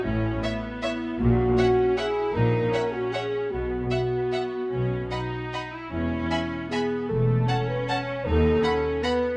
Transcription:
<<
  \new Staff \with { instrumentName = "Violin section" } { \time 3/4 \key b \mixolydian \tempo 4 = 153 r4 e''4 e''4 | r4 fis''4 fis''4 | r4 fis''4 fis''4 | r4 fis''4 fis''4 |
r4 b''4 b''4 | r4 b''4 b''4 | r4 a''4 a''4 | r4 b''4 b''4 | }
  \new Staff \with { instrumentName = "Violin section" } { \time 3/4 \key b \mixolydian r4 <cis'' e''>4 <cis'' e''>4 | r4 <cis'' e''>4 <cis'' e''>4 | r4 <cis'' e''>4 <cis'' e''>4 | r4 e''4 e''4 |
r4 <dis'' fis''>4 <dis'' fis''>4 | r4 <e'' gis''>4 <e'' gis''>4 | r4 fis''4 fis''4 | r4 fis''4 fis''4 | }
  \new Staff \with { instrumentName = "French horn section" } { \time 3/4 \key b \mixolydian e'4. r8 e'4 | fis'2 gis'4 | ais'4. fis'8 gis'4 | fis'2.~ |
fis'2~ fis'8 r8 | e'2 gis'4 | a'4. b'8 cis''4 | a'2 b'4 | }
  \new Staff \with { instrumentName = "Viola section" } { \time 3/4 \key b \mixolydian cis'4 b2 | ais4 cis'4 e'4 | dis'4 cis'2 | b4 b2 |
cis'4 dis'4. e'8 | cis'2 b4 | a4 cis'2 | dis'4 cis'4 b4 | }
  \new Staff \with { instrumentName = "Cello section" } { \clef bass \time 3/4 \key b \mixolydian a,4 r2 | ais,4 r2 | ais,4 r2 | b,4 r2 |
b,4 r2 | e,4 r2 | e,4 r2 | dis,4 r2 | }
  \new Staff \with { instrumentName = "Double bass section" } { \clef bass \time 3/4 \key b \mixolydian a,,4 r2 | ais,,4 r2 | ais,,4 r2 | b,,4 r2 |
b,,4 r2 | e,,4 r2 | e,,4 r2 | dis,4 r2 | }
>>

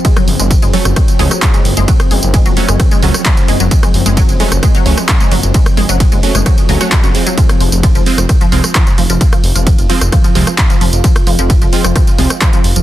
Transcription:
<<
  \new Staff \with { instrumentName = "Ambient pad" } { \time 4/4 \key ges \lydian \tempo 4 = 131 <f c'>1~ | <f c'>1~ | <f c'>1~ | <f c'>1 |
f'1~ | f'1~ | f'1 | }
  \new Staff \with { instrumentName = "Supersaw synth" } { \time 4/4 \key ges \lydian r4. <ges a des'>16 r8. <ges a des'>16 r4 r16 | r4. <ges a des'>16 r8. <ges a des'>16 r4 r16 | r4. <ges a des'>16 r8. <ges a des'>16 r4 r16 | r4. <ges a des'>16 r8. <ges a des'>16 <ges a des'>16 r8 <f aes c'>8~ |
<f aes c'>4. <f aes c'>16 r8. <f aes c'>16 r4 r16 | r4. <f aes c'>16 r8. <f aes c'>16 r4 r16 | r4. <f aes c'>16 r8. <f aes c'>16 r4 r16 | }
  \new Staff \with { instrumentName = "Synth arpeggio sound" } { \clef bass \time 4/4 \key ges \lydian aes16 ges16 r16 aes16 r16 aes16 ges16 r16 aes16 r16 aes16 ges16 r16 aes16 r16 aes16 | ges16 r16 aes16 r16 aes16 ges16 r16 aes16 r16 aes16 ges16 r16 aes16 r16 aes16 ges16 | r16 aes16 r16 aes16 ges16 r16 aes16 r16 aes16 ges16 r16 aes16 r16 aes16 ges16 r16 | aes16 r16 aes16 ges16 r16 aes16 r16 aes16 ges16 r16 ges16 ges'16 aes16 ges'16 r16 ges16 |
f16 r16 f16 r16 f16 f16 r16 f16 r16 f16 f16 r16 f16 r16 f16 f16 | r16 f16 r16 f16 f16 r16 f16 r16 f16 f16 r16 f16 r16 f16 f16 r16 | f16 r16 f16 f16 r16 f16 r16 f16 f16 r16 f16 r16 f16 f16 r16 f16 | }
  \new Staff \with { instrumentName = "Detuned saw bass" } { \clef bass \time 4/4 \key ges \lydian r8 ges,,16 ges,,16 r16 ges,,16 r16 ges,,16 r8 des,16 r8. ges,,16 ges,,16 | r8 ges,,16 ges,,16 r16 ges,,16 r16 ges,,16 r8 des,16 r8. ges,,16 ges,,16 | r8 ges,,16 ges,,16 r16 ges,,16 r16 ges,,16 r8 des,16 r8. ges,,16 ges,,16 | r8 ges,,16 ges,,16 r16 ges,,16 r16 ges,,16 r8 des,16 r8 ges,,16 r8 |
r8 f,,16 f,,16 r16 f,,16 r16 f,,16 r8 c,16 r8. f,,16 f,,16 | r8 f,,16 f,,16 r16 f,,16 r16 f,,16 r8 c,16 r8. f,,16 f,,16 | r8 f,,16 f,,16 r16 f,,16 r16 f,,16 r8 c,16 r8. f,,16 f,,16 | }
  \new DrumStaff \with { instrumentName = "Drums" } \drummode { \time 4/4 <hh bd cymr tamb>16 <hh ss tamb>16 hho16 <hh tamb>16 <hh bd cymr tamb>16 <hh tamb>16 hho16 <hh ss tamb>16 <hh bd cymr ss tamb>16 <hh tamb>16 hho16 <hh ss tamb>16 <hc hh bd cymr tamb>16 <hh tamb>16 hho16 <hh tamb>16 | <hh bd cymr tamb>16 <hh ss tamb>16 hho16 <hh tamb>16 <hh bd cymr tamb>16 <hh tamb>16 hho16 <hh ss tamb>16 <hh bd cymr ss tamb>16 <hh tamb>16 hho16 <hh ss tamb>16 <hc hh bd cymr tamb>16 <hh tamb>16 hho16 <hh tamb>16 | <hh bd cymr tamb>16 <hh ss tamb>16 hho16 <hh tamb>16 <hh bd cymr tamb>16 <hh tamb>16 hho16 <hh ss tamb>16 <hh bd cymr ss tamb>16 <hh tamb>16 hho16 <hh ss tamb>16 <hc hh bd cymr tamb>16 <hh tamb>16 hho16 <hh tamb>16 | <hh bd cymr tamb>16 <hh ss tamb>16 hho16 <hh tamb>16 <hh bd cymr tamb>16 <hh tamb>16 hho16 <hh ss tamb>16 <hh bd cymr ss tamb>16 <hh tamb>16 hho16 <hh ss tamb>16 <hc hh bd cymr tamb>16 <hh tamb>16 hho16 <hh tamb>16 |
<hh bd cymr tamb>16 <hh ss tamb>16 hho16 <hh tamb>16 <hh bd cymr tamb>16 <hh tamb>16 hho16 <hh ss tamb>16 <hh bd cymr ss tamb>16 <hh tamb>16 hho16 <hh ss tamb>16 <hc hh bd cymr tamb>16 <hh tamb>16 hho16 <hh tamb>16 | <hh bd cymr tamb>16 <hh ss tamb>16 hho16 <hh tamb>16 <hh bd cymr tamb>16 <hh tamb>16 hho16 <hh ss tamb>16 <hh bd cymr ss tamb>16 <hh tamb>16 hho16 <hh ss tamb>16 <hc hh bd cymr tamb>16 <hh tamb>16 hho16 <hh tamb>16 | <hh bd cymr tamb>16 <hh ss tamb>16 hho16 <hh tamb>16 <hh bd cymr tamb>16 <hh tamb>16 hho16 <hh ss tamb>16 <hh bd cymr ss tamb>16 <hh tamb>16 hho16 <ss tamb>16 <hc hh bd cymr tamb>16 <hh tamb>16 hho16 <hh tamb>16 | }
>>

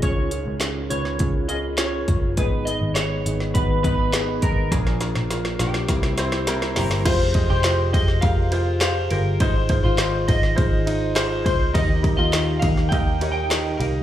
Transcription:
<<
  \new Staff \with { instrumentName = "Clean electric guitar" } { \time 4/4 \key cis \mixolydian \tempo 4 = 102 cis''4. cis''4 dis''8 cis''4 | b'8 dis''8 cis''4 b'8 b'4 ais'8 | gis'4. g'2 bes'8 | \key f \minor c''8. c''8. ees''8 f''4 f''8 bes'8 |
c''8. c''8. ees''4. r8 c''8 | ees''8. ees''8. f''8 g''8. g''8. bes'8 | }
  \new Staff \with { instrumentName = "Grand piano" } { \time 4/4 \key cis \mixolydian <cis' eis' gis'>8 <cis' eis' gis'>8 <cis' eis' gis'>8 <cis' eis' b'>8 <cis' eis' gis'>8 <cis' eis' gis'>8 <cis' eis' gis'>8 <cis' eis' gis'>8 | <b dis' gis'>8 <b dis' gis'>8 <b dis' gis'>8 <b dis' gis'>8 <b dis' fis'>8 <b dis' b'>8 <b dis' gis'>8 <b dis' gis'>8 | <d' eis' ais'>8 <d' eis' ais'>8 <d' eis' ais'>8 <d' eis' ais'>8 <c' e' bes'>8 <c' e' c''>8 <c' e' bes'>8 <c' e' g'>8 | \key f \minor <f' g' aes' c''>8 <f' g' aes' ees''>8 <f' g' aes' c''>8 <f' g' aes' c''>8 <f' g' aes' bes'>8 <f' g' aes' c''>8 <f' g' aes' c''>8 <f' g' aes' c''>8 |
<ees' f' aes' c''>8 <ees' f' aes' c''>8 <ees' f' aes' c''>8 <ees' f' aes' c''>8 <ees' f' aes' c''>8 <ees' f' aes' ees''>8 <ees' f' aes' c''>8 <ees' f' aes' c''>8 | <ees' g' bes' ees''>8 <ees' g' bes' ees''>8 <ees' g' bes' f''>8 <ees' g' bes' ees''>8 <ees' g' bes' ees''>8 <ees' g' bes' des''>8 <ees' g' bes' ees''>8 <ees' g' bes' f''>8 | }
  \new Staff \with { instrumentName = "Grand piano" } { \clef bass \time 4/4 \key cis \mixolydian gis,4. r2 r8 | <gis, dis>4. r2 r8 | <ais, eis>4. r8 <c g>4. r8 | \key f \minor c4. r2 r8 |
<aes, ees>4. r2 r8 | bes,4. r2 r8 | }
  \new Staff \with { instrumentName = "Steel-string acoustic guitar" } { \time 4/4 \key cis \mixolydian r1 | r1 | r1 | \key f \minor f'16 r8 g'8. r4 f'8. r8. |
ees'16 r8 f'8. r4 ees'8. r8. | ees'16 r8 f'8. r4 ees'8. r8. | }
  \new Staff \with { instrumentName = "Tonewheel organ" } { \time 4/4 \key cis \mixolydian << { <cis cis' ais'>1 | <gis dis'>1 | <eis d'>2 <c g e'>2 | \key f \minor r1 |
r1 | <ees ees' bes'>1 | } \\ { eis'1 | b1 | ais1 | r1 |
r1 | g'1 | } >> }
  \new Staff \with { instrumentName = "Picked electric bass" } { \clef bass \time 4/4 \key cis \mixolydian cis,8. cis,8. cis,8 cis,4. fis,,8 | gis,,8. gis,,8. gis,,8 gis,,4. gis,,8 | ais,,8. ais,,8. ais,,8 c,4. g,,8 | \key f \minor f,,8. f,,8. f,,8 f,,4. g,,8 |
aes,,8. aes,,8. aes,,8 aes,,4. des,8 | ees,8. ees,8. ees,8 ees,4. c,8 | }
  \new DrumStaff \with { instrumentName = "Drums" } \drummode { \time 4/4 <hh bd>8 hh8 <hc hh sn>8 hh16 sn16 <hh bd>8 hh8 <hc hh sn>8 <hh bd>8 | <hh bd>8 hh8 <hc hh sn>8 hh16 sn16 <hh bd>8 <hh bd>8 <hc hh sn>8 <hh bd>8 | <hh bd sn>16 sn16 <hh sn>16 sn16 <hh sn>16 sn16 <hh sn>16 sn16 <hh bd sn>16 sn16 <hh sn>16 sn16 <hh sn>16 sn16 <hho sn>16 sn16 | <cymc bd cymr>8 <bd cymr>8 <hc cymr sn>8 <bd cymr>16 sn16 <bd cymr>8 cymr8 <hc cymr sn>8 cymr8 |
<bd cymr>8 <bd cymr>8 <hc cymr sn>8 <bd cymr>16 sn16 <bd cymr>8 cymr8 <hc cymr sn>8 <bd cymr>8 | <bd cymr>8 <bd cymr>8 <hc cymr sn>8 <bd cymr>16 sn16 <bd cymr>8 cymr8 <hc cymr sn>8 cymr8 | }
>>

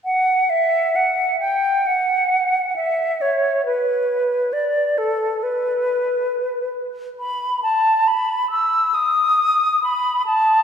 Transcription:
\new Staff \with { instrumentName = "Flute" } { \time 4/4 \key fis \phrygian \tempo 4 = 68 fis''8 e''8 fis''8 g''8 fis''4 e''8 cis''8 | b'4 d''8 a'8 b'4. r8 | b''8 a''8 b''8 e'''8 dis'''4 b''8 a''8 | }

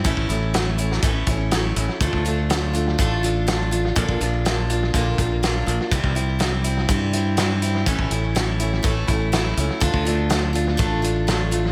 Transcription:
<<
  \new Staff \with { instrumentName = "Steel-string acoustic guitar" } { \time 4/4 \key d \minor \tempo 4 = 123 <a, e a cis' e'>8 <a cis' e'>8 <e a cis' e'>8 <a cis' e'>8 <a, e a cis' e'>8 <a cis' e'>8 <e a cis' e'>8 <a cis' e'>8 | <d a d' f'>8 <a d' f'>8 <d a d' f'>8 <a d' f'>8 <d a d' f'>8 <a d' f'>8 <d a d' f'>8 <a d' f'>8 | <bes, d bes d' f'>8 <bes d' f'>8 <d bes d' f'>8 <bes d' f'>8 <bes, d bes d' f'>8 <bes d' f'>8 <d bes d' f'>8 <bes d' f'>8 | <c e g c' e'>8 <g c' e'>8 <e g c' e'>8 <g c' e'>8 <c e g c' e'>8 <g c' e'>8 <e g c' e'>8 <g c' e'>8 |
<a, e a cis' e'>8 <a cis' e'>8 <e a cis' e'>8 <a cis' e'>8 <a, e a cis' e'>8 <a cis' e'>8 <e a cis' e'>8 <a cis' e'>8 | <d a d' f'>8 <a d' f'>8 <d a d' f'>8 <a d' f'>8 <d a d' f'>8 <a d' f'>8 <d a d' f'>8 <a d' f'>8 | }
  \new Staff \with { instrumentName = "Fingered electric bass" } { \clef bass \time 4/4 \key d \minor a,,16 a,,16 a,,4. a,,8 a,,4 a,,16 r16 | d,16 d,4.~ d,16 a,,2 | bes,,16 bes,,16 bes,,4. bes,,8 bes,,4 bes,,16 r16 | c,16 c,4.~ c,16 g,2 |
a,,16 a,,16 a,,4. a,,8 a,,4 cis,16 r16 | d,16 d,4.~ d,16 a,,2 | }
  \new DrumStaff \with { instrumentName = "Drums" } \drummode { \time 4/4 <hh bd>16 bd16 hh8 <hh sn>8 hh16 sn16 <hh bd>8 <hh bd>8 <hh sn>8 hh8 | <hh bd>16 bd16 hh8 <hh sn>8 hh8 <hh bd>8 hh8 <hh sn>8 hh8 | <hh bd>16 bd16 hh8 <hh sn>8 hh8 <hh bd>8 <hh bd>8 <hh sn>8 hh8 | <hh bd>16 bd16 hh8 <hh sn>8 hh8 <hh bd>8 hh8 <hh sn>8 hh8 |
<hh bd>16 bd16 hh8 <hh sn>8 hh8 <hh bd>8 <hh bd>8 <hh sn>8 hh8 | <hh bd>16 bd16 hh8 <hh sn>8 hh8 <hh bd>8 hh8 <hh sn>8 hh8 | }
>>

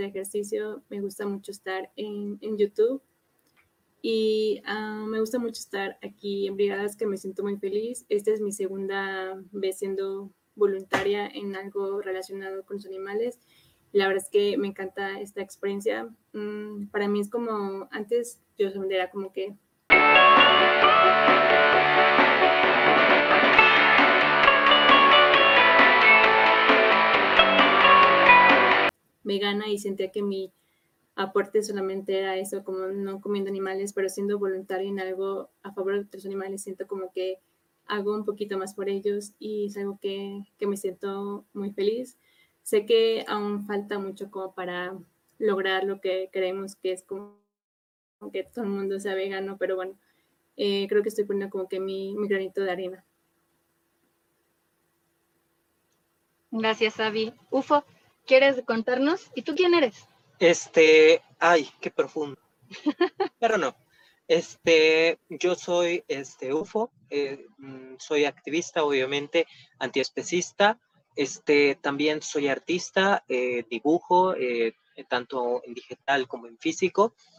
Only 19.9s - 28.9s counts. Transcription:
<<
  \new Staff \with { instrumentName = "Clean electric guitar" } { \time 4/4 \key d \major \tempo 4 = 133 a'8 cis''8 d''4 e''2~ | e''2. r4 | a'2 cis''8 d''8 cis''8 d''8 | cis''8 b'4 a'2 r8 |
r8 e''8 d''8 cis''4 b'4. | }
  \new Staff \with { instrumentName = "Steel-string acoustic guitar" } { \time 4/4 \key d \major <d e a d' fis'>8 <a d' fis'>8 <e a d' fis'>8 <d e a d' fis'>8 <e a d' fis'>8 <d e a d' fis'>8 <e a d' fis'>8 <a d' fis'>8 | <d e a d' fis'>8 <a d' fis'>8 <e a d' fis'>8 <d e a d' fis'>8 <e a d' fis'>8 <d e a d' fis'>8 <e a d' fis'>8 <a d' fis'>8 | r1 | r1 |
r1 | }
  \new Staff \with { instrumentName = "Distorted electric guitar" } { \clef bass \time 4/4 \key d \major <d a d'>8 <d a d'>8 <d a d'>8 <d a d'>8 <d a d'>8 <d a d'>8 <d a d'>8 <d a d'>8 | <d a d'>8 <d a d'>8 <d a d'>8 <d a d'>8 <d a d'>8 <d a d'>8 <d a d'>8 <d a d'>8 | <d a d'>8 <d a d'>8 <d a d'>8 <d a d'>8 <d a d'>8 <d a d'>8 <d a d'>8 <d a d'>8 | <a, e a>8 <a, e a>8 <a, e a>8 <a, e a>8 <a, e a>8 <a, e a>8 <a, e a>8 <a, e a>8 |
<g, d g>8 <g, d g>8 <g, d g>8 <g, d g>8 <g, d g>8 <g, d g>8 <g, d g>8 <g, d g>8 | }
  \new Staff \with { instrumentName = "Fingered electric bass" } { \clef bass \time 4/4 \key d \major d,2 fis,8 d,4 fis,16 r16 | d,2 d,4 b,,8 cis,8 | d,4. d,8 d,2 | a,,2 a,,8 r4. |
g,,4. g,,8 g,,2 | }
  \new DrumStaff \with { instrumentName = "Drums" } \drummode { \time 4/4 <hho bd>4 <hho sn>4 <hho bd>4 <hho sn>8 bd8 | <hho bd>4 <hho sn>4 <bd sn>16 tommh16 toml16 sn16 sn16 bd16 tomfh16 sn16 | <cymc bd>8 cymr8 <cymr sn>8 cymr8 <bd cymr>8 cymr8 <cymr sn>8 cymr8 | <bd cymr>8 cymr8 <cymr sn>8 cymr8 <bd cymr>8 cymr8 <cymr sn>8 cymr8 |
<bd cymr>8 cymr8 <cymr sn>8 cymr8 <bd cymr>8 cymr8 <cymr sn>8 cymr8 | }
>>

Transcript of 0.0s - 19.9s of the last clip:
ejercicio, me gusta mucho estar en, en YouTube y ah, me gusta mucho estar aquí en brigadas que me siento muy feliz. Esta es mi segunda vez siendo voluntaria en algo relacionado con los animales. La verdad es que me encanta esta experiencia. Mm, para mí es como, antes yo era como que